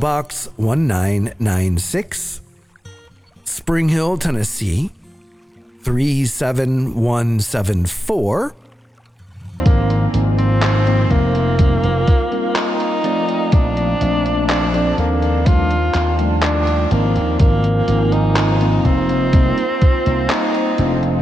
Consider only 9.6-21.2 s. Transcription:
Already playing: tine electric piano F3 A#3 C4 D#4, ambient pad F4 C5 F5 G#5
9.66 slap bass G#1, tenor saxophone A#3, kick, closed hi-hat
9.90 closed hi-hat
10.13 slap bass G#1, tine electric piano F3 A#3 C4 D#4, closed hi-hat
10.38 tenor saxophone C4, closed hi-hat
10.62 clap, closed hi-hat
10.86 tine electric piano F3 A#3 C4 D#4, closed hi-hat
11.11 slap bass F1, tenor saxophone A#3, kick, closed hi-hat
11.35 closed hi-hat
11.58 tine electric piano G3 A#3 C4 D#4, ambient pad D#4 F4 G5, kick, closed hi-hat
11.84 slap bass F1, closed hi-hat
12.07 kick, closed hi-hat
12.31 tine electric piano G3 A#3 C4 D#4, closed hi-hat
12.56 tenor saxophone D#4, clap, closed hi-hat
12.80 closed hi-hat
13.04 tine electric piano F3 A3 C4 D5, closed hi-hat
13.29 closed hi-hat
13.52 slap bass A#1, ambient pad D4 C5 A5, tenor saxophone D4, kick, closed hi-hat
13.77 closed hi-hat
14.00 slap bass A#1, tine electric piano F3 A3 C4 D4, closed hi-hat
14.26 closed hi-hat
14.49 tenor saxophone D4, clap, closed hi-hat
14.73 tine electric piano F3 C4 D4 A4, closed hi-hat
14.98 slap bass D#2, tenor saxophone A#3, closed hi-hat
15.22 closed hi-hat
15.46 tine electric piano F3 G3 A3 D4, ambient pad F4 D5 G5 A5, tenor saxophone F4, kick, closed hi-hat
15.70 closed hi-hat
15.94 slap bass D#2, clap, closed hi-hat
16.19 tine electric piano F3 G3 A3 D4, closed hi-hat
16.43 tenor saxophone D4, clap, closed hi-hat
16.67 closed hi-hat
16.91 slap bass G#1, tine electric piano F3 A#3 C4 D#4, tenor saxophone A#3, ambient pad F4 C5 F5 G#5, closed hi-hat
17.16 slap bass D#2, closed hi-hat
17.40 slap bass G#1, tenor saxophone A#3, kick, closed hi-hat
17.64 closed hi-hat
17.88 slap bass G#1, tine electric piano F3 A#3 C4 D#4, closed hi-hat
18.12 tenor saxophone D#4, closed hi-hat
18.36 clap, closed hi-hat
18.60 tine electric piano F3 A#3 C4 D#4, closed hi-hat
18.85 slap bass F1, tenor saxophone C4, kick, closed hi-hat
19.09 closed hi-hat
19.33 tine electric piano G3 A#3 C4 D#4, ambient pad C5 G5, kick, closed hi-hat
19.58 closed hi-hat
19.82 kick, closed hi-hat
20.06 slap bass C2, tine electric piano G3 A#3 C4 D#4, closed hi-hat
20.30 tenor saxophone D#4, clap, closed hi-hat
20.54 closed hi-hat
20.78 slap bass F1, tine electric piano F3 A3 C4 D4, closed hi-hat
21.03 closed hi-hat

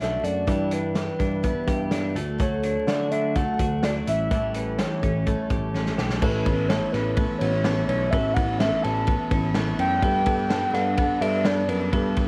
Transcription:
Already playing: tine electric piano B1, clean electric guitar A3 F#4
0.00 steel-string acoustic guitar A3 D4 F#4 A4, clean electric guitar D4, soft synth lead E5, closed hi-hat
0.23 tine electric piano F#2, steel-string acoustic guitar D4 F#4 A4, clean electric guitar F#4, soft synth lead D5, closed hi-hat
0.47 tine electric piano G2, clean electric guitar E3 G4, steel-string acoustic guitar G3 D4 E4 B4, kick, closed hi-hat
0.71 clean electric guitar D4, soft synth lead B4, closed hi-hat
0.95 steel-string acoustic guitar G3 D4 E4 B4, clean electric guitar G4, soft synth lead B4, snare, closed hi-hat
1.19 tine electric piano G2, clean electric guitar D4, kick, snare, closed hi-hat
1.43 steel-string acoustic guitar G3 D4 E4 B4, clean electric guitar B3, kick, closed hi-hat
1.67 tine electric piano G2, clean electric guitar G4, kick, closed hi-hat
1.91 steel-string acoustic guitar G3 D4 E4 B4, clean electric guitar D4, snare, closed hi-hat
2.15 tine electric piano D2, clean electric guitar A3, steel-string acoustic guitar A3 F#4 A4, closed hi-hat
2.38 steel-string acoustic guitar D3 F#3 A3 F#4 A4, clean electric guitar A3 F#4, soft synth lead C#5, kick, closed hi-hat
2.63 clean electric guitar D4, closed hi-hat
2.87 tine electric piano D3, steel-string acoustic guitar F#3 A3 F#4 A4, clean electric guitar E4, soft synth lead D5, snare, closed hi-hat
3.00 clean electric guitar F#4
3.11 tine electric piano D3, clean electric guitar D4, soft synth lead E5, closed hi-hat
3.35 steel-string acoustic guitar D3 F#3 A3 F#4 A4, clean electric guitar A3, soft synth lead F#5, kick, closed hi-hat
3.59 tine electric piano D2, clean electric guitar F#4, kick, closed hi-hat
3.83 steel-string acoustic guitar F#3 A3 F#4 A4, clean electric guitar D4, soft synth lead D5, snare, closed hi-hat
4.07 tine electric piano A1, clean electric guitar E3, steel-string acoustic guitar G3 A3 C#4 A4, soft synth lead E5, closed hi-hat
4.31 steel-string acoustic guitar A2 E3 G3 A3 C#4 A4, clean electric guitar E3 G4, kick, closed hi-hat
4.54 clean electric guitar C#4, soft synth lead B4, closed hi-hat
4.78 steel-string acoustic guitar G3 A3 C#4 A4, clean electric guitar G4, soft synth lead C#5, snare, closed hi-hat
5.02 tine electric piano A1, steel-string acoustic guitar G3 A3 C#4 A4, clean electric guitar C#4, kick, closed hi-hat
5.26 steel-string acoustic guitar A2 E3 G3 A3 C#4 A4, clean electric guitar A3, kick, closed hi-hat
5.50 tine electric piano A1, clean electric guitar G4, kick, closed hi-hat
5.74 steel-string acoustic guitar G3 A3 C#4 A4, clean electric guitar C#4, snare
5.86 snare
5.98 tine electric piano B1, steel-string acoustic guitar G3 A3 C#4 A4, clean electric guitar G4, snare
6.10 snare
6.22 tine electric piano A1, clean electric guitar E3 A4, steel-string acoustic guitar A3 C#4 E4 B4, upright piano C#4 A4 B4, soft synth lead B4, kick, crash
6.46 clean electric guitar B3, steel-string acoustic guitar C#4 E4 B4, kick, ride
6.69 steel-string acoustic guitar A3 C#4 E4 B4, clean electric guitar A4, soft synth lead C#5, snare, ride
6.92 tine electric piano A1, clean electric guitar C#4, steel-string acoustic guitar E4 B4, soft synth lead B4, snare, ride
6.97 steel-string acoustic guitar C#4
7.17 steel-string acoustic guitar A3 C#4 E4, clean electric guitar B3, kick, ride
7.21 steel-string acoustic guitar B4
7.39 tine electric piano A1, clean electric guitar B3, steel-string acoustic guitar B4, soft synth lead C#5, ride
7.44 steel-string acoustic guitar C#4 E4
7.53 clean electric guitar C#4
7.64 steel-string acoustic guitar A3 C#4 E4 B4, clean electric guitar B3, snare, ride
7.87 tine electric piano B1, clean electric guitar C#4, soft synth lead C#5, ride
8.11 tine electric piano A1, clean electric guitar E3 A4, steel-string acoustic guitar A3 C#4 E4 B4, upright piano C#4 A4 B4, soft synth lead E5, kick, ride
8.34 clean electric guitar B3, steel-string acoustic guitar E4 B4, soft synth lead F#5, kick, ride
8.39 steel-string acoustic guitar C#4
8.59 steel-string acoustic guitar A3 C#4 E4 B4, clean electric guitar A4, soft synth lead E5, snare, ride
8.83 tine electric piano A1, clean electric guitar C#4, steel-string acoustic guitar E4 B4, soft synth lead A5, ride
8.88 steel-string acoustic guitar C#4
9.07 steel-string acoustic guitar A3 C#4 E4, clean electric guitar B3, kick, ride
9.11 steel-string acoustic guitar B4
9.31 tine electric piano A1, clean electric guitar C#4, steel-string acoustic guitar C#4 E4 B4, kick, ride
9.54 steel-string acoustic guitar A3 C#4 E4 B4, clean electric guitar B3, snare, ride
9.79 tine electric piano F#2, clean electric guitar C#4, soft synth lead G5, ride
10.02 tine electric piano G2, steel-string acoustic guitar G3 B3 D4 A4, upright piano B3 G4 A4, clean electric guitar B3 A4, kick, ride
10.26 clean electric guitar B3, steel-string acoustic guitar B3 D4 A4, kick, ride
10.50 steel-string acoustic guitar G3 B3 D4 A4, clean electric guitar A4, snare, ride
10.73 tine electric piano G2, steel-string acoustic guitar B3 D4 A4, clean electric guitar D4, soft synth lead F#5, snare, ride
10.97 steel-string acoustic guitar G3 B3 D4 A4, clean electric guitar B3, kick, ride
11.21 tine electric piano G2, steel-string acoustic guitar B3 D4 A4, clean electric guitar D4, soft synth lead E5, ride
11.45 steel-string acoustic guitar G3 B3 D4 A4, clean electric guitar B3, soft synth lead D5, snare, ride
11.68 tine electric piano F#2, clean electric guitar D4, soft synth lead B4, ride
11.92 tine electric piano G2, steel-string acoustic guitar G3 B3 D4 A4, upright piano B3 G4 B4, clean electric guitar B3 A4, kick, ride
12.16 clean electric guitar B3, steel-string acoustic guitar B3 D4 A4, kick, ride

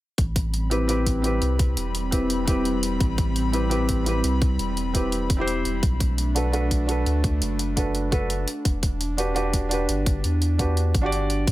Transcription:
0.18 sub bass A1, analog synth pad G3 C4 B5, kick, closed hi-hat
0.36 kick, closed hi-hat
0.54 closed hi-hat
0.70 felt piano C4 E4 G4 B4, closed hi-hat
0.88 felt piano C4 E4 G4 B4, closed hi-hat
1.06 kick, closed hi-hat
1.22 felt piano C4 E4 G4, closed hi-hat
1.26 felt piano B4
1.42 sub bass C2, closed hi-hat
1.59 kick, closed hi-hat
1.77 sub bass E1, closed hi-hat
1.95 closed hi-hat
2.11 felt piano C4 E4 G4 B4, kick, closed hi-hat
2.30 closed hi-hat
2.46 felt piano C4 E4 G4, kick, closed hi-hat
2.50 felt piano B4
2.65 closed hi-hat
2.83 closed hi-hat
3.00 sub bass A1, kick, closed hi-hat
3.18 kick, closed hi-hat
3.36 closed hi-hat
3.52 felt piano C4 E4 G4 B4, closed hi-hat
3.70 felt piano C4 E4 G4 B4, closed hi-hat
3.89 kick, closed hi-hat
4.04 felt piano C4 E4 G4, closed hi-hat
4.09 felt piano B4
4.24 sub bass C2, closed hi-hat
4.42 kick, closed hi-hat
4.59 sub bass E1, closed hi-hat
4.77 closed hi-hat
4.94 felt piano C4 E4 G4 B4, kick, closed hi-hat
5.12 closed hi-hat
5.30 kick, closed hi-hat
5.37 felt piano C4 E4 G4
5.41 felt piano C5
5.48 closed hi-hat
5.65 sub bass E1, closed hi-hat
5.83 sub bass B1, analog synth pad A3 D4, kick, closed hi-hat
6.00 kick, closed hi-hat
6.18 closed hi-hat
6.35 felt piano D4 F#4 A4 B4, closed hi-hat
6.52 felt piano D4 F#4 A4 B4, closed hi-hat
6.71 kick, closed hi-hat
6.86 felt piano D4 F#4 A4, closed hi-hat
6.91 felt piano B4
7.06 sub bass D2, closed hi-hat
7.24 kick, closed hi-hat
7.42 sub bass F#1, closed hi-hat
7.59 closed hi-hat
7.76 felt piano D4 F#4 A4 B4, kick, closed hi-hat
7.95 closed hi-hat
8.11 felt piano D4 F#4 A4 B4, kick, closed hi-hat
8.30 closed hi-hat
8.48 analog synth pad D4, closed hi-hat
8.65 sub bass E1, kick, closed hi-hat
8.83 kick, closed hi-hat
9.01 closed hi-hat
9.17 felt piano D4 F#4 G4 B4, closed hi-hat
9.35 felt piano D4 F#4 G4 B4, closed hi-hat
9.53 kick, closed hi-hat
9.69 felt piano D4 F#4 G4, closed hi-hat
9.73 felt piano B4
9.89 sub bass G1, closed hi-hat
10.06 kick, closed hi-hat
10.24 sub bass E2, closed hi-hat
10.42 closed hi-hat
10.58 felt piano D4 F#4 G4 B4, kick, closed hi-hat
10.77 closed hi-hat
10.95 sub bass G1, kick, closed hi-hat
11.01 felt piano D4 F#4 G4
11.06 felt piano D5
11.12 closed hi-hat
11.30 closed hi-hat
11.47 sub bass A1, analog synth pad G3 C4 B5, kick, closed hi-hat

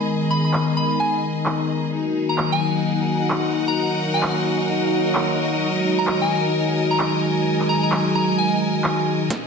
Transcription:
Already playing: analog synth pad D#3 G#3 B3 A#4, string section G#4 D#5
0.30 synth bell B5
0.45 synth bell B5
0.53 clap
0.77 synth bell B5
1.00 synth bell G#5
1.46 clap
1.92 analog synth pad F#3 A#3 F#4, string section D#4
2.29 string section A#4, synth bell A#5
2.38 string section D#5, clap
2.52 synth bell G#5
2.69 string section F#5
3.30 clap
3.68 synth bell A#5
4.14 synth bell G#5
4.23 clap
5.15 clap
5.61 analog synth pad G#3
5.99 synth bell A#5
6.07 clap
6.22 synth bell G#5, string section G#5
6.91 synth bell A#5
7.00 clap
7.60 clap
7.69 synth bell A#5
7.83 synth bell A#5
7.92 clap
8.15 synth bell A#5
8.38 synth bell G#5
8.84 clap
9.30 analog synth pad D#3 G#3 B3 G#4, string section G#4, kick, snare, closed hi-hat, riser

